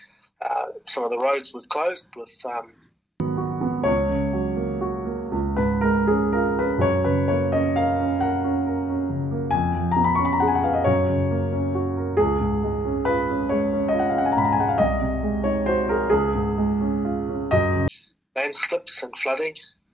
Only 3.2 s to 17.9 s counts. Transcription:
grand piano
Already playing: G#2 D#3 F#3 B3 F#5
3.37 F#4
3.61 B3
3.83 C#2 C#5
4.10 C#3
4.33 F#3
4.56 A#3
4.81 F#4
5.05 A#3
5.31 C#2
5.56 G#2 B4
5.81 G#3 A#4
6.07 C#4 G#4
6.33 F4 A#4
6.59 C#4 B4
6.78 F#2 C#5
7.04 C#3 B4
7.28 A#3 C#5
7.52 C#4 D#5
7.76 A#4 F5
8.00 C#4
8.20 A#4 F#5
8.44 C#4
8.66 A#4
8.89 C#4
9.09 C#3
9.31 A#3
9.51 F2 G#5
9.75 F3
9.91 A#5
9.96 B3
10.04 B5
10.15 C#4 C#6
10.25 B5
10.33 A#5
10.40 G#4 F#5
10.48 G#5
10.55 F#5
10.63 B4 F5
10.73 D#5
10.84 F#2 C#5
11.08 C#3
11.31 A#3
11.53 C#4
11.75 F#4
11.97 A#4
12.17 C#2 G#4
12.41 G#2
12.64 G#3
12.85 C#4
13.05 F4 B4
13.29 C#4
13.49 G#3 C#5
13.73 C#4
13.88 D#5
13.93 F4
13.99 F#5
14.10 F5
14.15 C#4 F#5
14.26 G#5
14.32 A#5
14.37 G#2 B5
14.45 A#5
14.52 G#5
14.59 G#3 F#5
14.69 F5
14.78 C2 D#5
15.01 C3
15.23 G#3
15.44 D#4 C#5
15.66 F#4 C5
15.89 G#4 A#4
16.10 C#2 G#4
16.35 G#2
16.57 G#3
16.81 C#4
17.05 F4
17.29 C#4
17.51 F#2 D#5
17.75 C#3

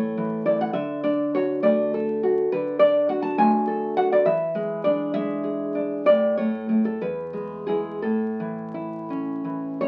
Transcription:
nylon-string guitar
Already playing: A2 E3 A3 E4 C#5
0.17 E3
0.46 E4 D5
0.61 F#5
0.73 D3 E5
1.04 D4 D5
1.35 F#4 C#5
1.63 A3 D5
1.94 A4
2.23 F#4
2.52 D3 B4
2.79 D4 D5
3.09 F#4 F#5
3.22 A5
3.38 A3 G#5
3.67 A4
3.97 F#4 F#5
4.12 D5
4.25 E3 E5
4.55 G#3
4.84 D4 D5
5.14 G#3 E5
5.44 G#4
5.75 D4
6.06 A2 D5
6.37 A3 C#5
6.69 A3 E4
6.85 A4
7.01 E2 B4
7.33 G#3
7.67 G#3 E4 G#4
8.02 A2 A4
8.40 E3
8.74 E4
9.10 C#4
9.45 E3
9.81 E4 C#5

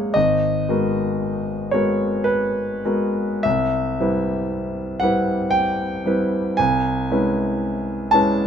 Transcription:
grand piano
Already playing: G#3 A#3 G#4 C#5 F5 F#5
0.14 G#1 D#5
0.69 G#3 B3 F#4 A#4
1.71 G#3 B3 F#4 A#4 C#5
2.24 B4
2.85 G#3 B3 F#4 A#4
3.43 C2 E5
4.00 G3 C4 E4 B4
5.00 G3 C4 E4 B4 F#5
5.51 G5
6.06 G3 C4 E4 B4
6.57 C2 G#5
7.11 G#3 C#4 E4 B4
8.11 G#3 C#4 E4 B4 A5

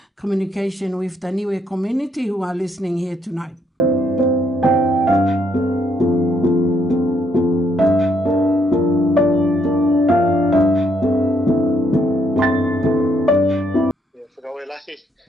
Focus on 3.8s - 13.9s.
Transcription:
felt piano
Already playing: G2 E3 C4 C5 D5
4.18 C4 C5
4.63 E3 C4 C5 G5
5.07 G2 F5
5.54 C4 A4
6.00 F3 C4 A4
6.43 F3 C4 A4
6.89 C4 A4
7.34 F3 C4 A4
7.79 G2 E5
8.25 D4 A#4
8.71 F3 D4 A#4
9.17 F3 D4 A#4 D5
9.64 D4 A#4
10.09 F3 D4 A#4 F5
10.52 G2 E5
11.02 C4 A4
11.47 E3 C4 A4
11.93 E3 C4 A4
12.36 C4 A4 E5 C6
12.42 A6
12.83 E3 C4 A4
13.28 G2 D5
13.74 C4 E4

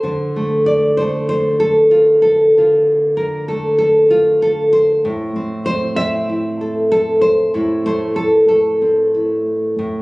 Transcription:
nylon-string guitar
0.03 D3 C5
0.36 A3
0.66 D5
0.97 A3 C5
1.29 C5
1.60 A4
1.91 F4
2.22 A4
2.58 D3 F4
3.17 A#4
3.48 A3 A4
3.78 A4
4.11 F4
4.42 A4
4.73 C5
5.05 A2
5.36 C4
5.66 C5
5.96 C4 E5
6.29 E4
6.61 A4
6.92 A4
7.21 C5
7.54 A2 E4
7.86 A3 C5
8.16 A4
8.48 A3 A4
8.81 C4
9.14 E4
9.79 A2

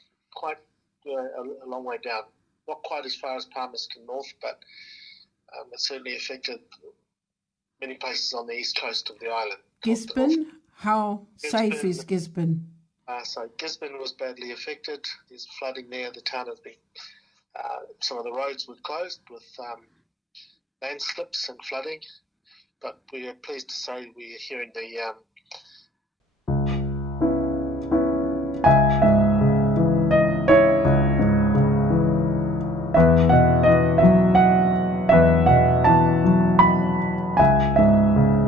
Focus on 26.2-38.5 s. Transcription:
grand piano
26.48 C#2
27.20 B3 C#4 E4
27.91 B3 C#4 E4
28.64 C#2 E5 G#5
29.02 G#2 E5
29.41 C#3
29.77 E3
30.11 D#5
30.48 E4 C#5
30.84 C#2
31.19 G#2
31.55 C#3
31.90 E3
32.94 E2 B4 E5
33.29 B2 F#5
33.63 D#5
33.68 E3
33.98 E5
34.02 F#3
34.35 F#5
35.09 E2 B4 E5
35.46 B2 F#5
35.84 E3 A5
36.24 F#3
36.59 B5
37.37 C#2 E5 G#5
37.76 G#2 E5
38.16 C#3

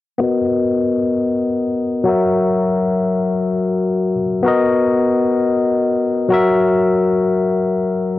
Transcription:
tine electric piano
0.18 B3 F#4 A#4
2.04 F#3 F#4 A#4
2.09 E5
4.43 B3 F#4 A#4
4.48 D#5
6.29 F#3 F#4 A#4
6.34 E5

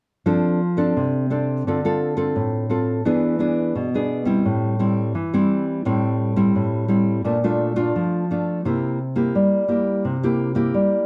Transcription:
nylon-string guitar
0.26 F3 C4 D4 A4
0.77 C4 D4 A4
0.97 C3
1.30 C4 D4 A4
1.67 D3 C4 F4 A4
1.85 C4 F4 A4
2.17 C4 F4 A4
2.36 A2
2.69 C4 F4 A4
3.05 E3 B3 D4 G#4
3.39 B3 D4 G#4
3.75 B2
3.94 B3 D4 G#4
4.25 G3 C4 E4
4.45 A2
4.79 G3 C4 E4
5.15 E3
5.33 G3 C4 E4
5.85 A2 G3 C4 E4
6.36 G3 C4 E4
6.56 A2
6.88 G3 C4 E4
7.25 A#2 A3 D4 F4
7.44 A3 D4 F4
7.76 A3 D4 F4
7.96 F3
8.31 A3 D4 F4
8.65 C3 A#3 E4 G4
9.16 A#3 E4 G4
9.35 G3
9.68 A#3 E4 G4
10.05 C3
10.23 A#3 E4 G4
10.55 A#3 E4 G4
10.74 G3

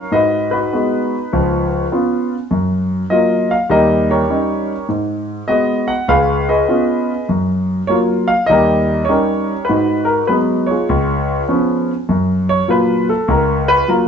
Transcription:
grand piano
Already playing: F5
0.12 G#2 F#4 B4 D#5
0.51 D#4 F#4 B4
0.73 G#3 B3 F#4
1.33 C#2 F3
1.92 B3 C#4 F4
2.51 F#2
3.10 F#3 A#3 F4 D#5
3.51 F5
3.70 D#2 G3 G4 A#4 D#5
4.10 G4 A#4 C#5
4.30 G3 C#4 D#4
4.89 G#2
5.48 G#3 B3 F#4 D#5
5.88 F#5
6.08 C#2 G#4 B4 F5
6.49 G#4 B4 D#5
6.68 B3 C#4 F4
7.29 F#2
7.87 F#3 A#3 F4 C#5
8.28 F5
8.46 D#2 G3 G4 A#4 D#5
9.05 G4 C#5
9.09 G3 C#4 D#4 A#4
9.65 B4
9.69 G#2 D#4 F#4
10.05 A#4
10.27 F#3 G#3 B3 B4
10.67 C#5
10.71 F4 G#4
10.89 C#2
11.48 F3 B3 C#4
12.09 F#2
12.49 C#5
12.68 A#2 F#3 F4 B4
13.09 A4
13.28 C#2 A#4
13.68 B4
13.88 F#3 A#3 F4 A#4

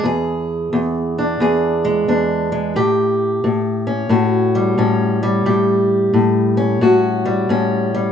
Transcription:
steel-string acoustic guitar
0.04 E2 G#4
0.73 E2
1.18 D4
1.40 E2 G#4
1.85 G#3
2.08 E2 D4
2.52 G#3
2.76 A2 G4
3.44 A2
3.87 C#4
4.09 A2 F#4
4.55 G3
4.78 A2 C#4
5.23 G3
5.46 A2 G4
6.14 A2
6.57 C#4
6.81 A2 F#4
7.26 G3
7.49 A2 C#4
7.94 G3

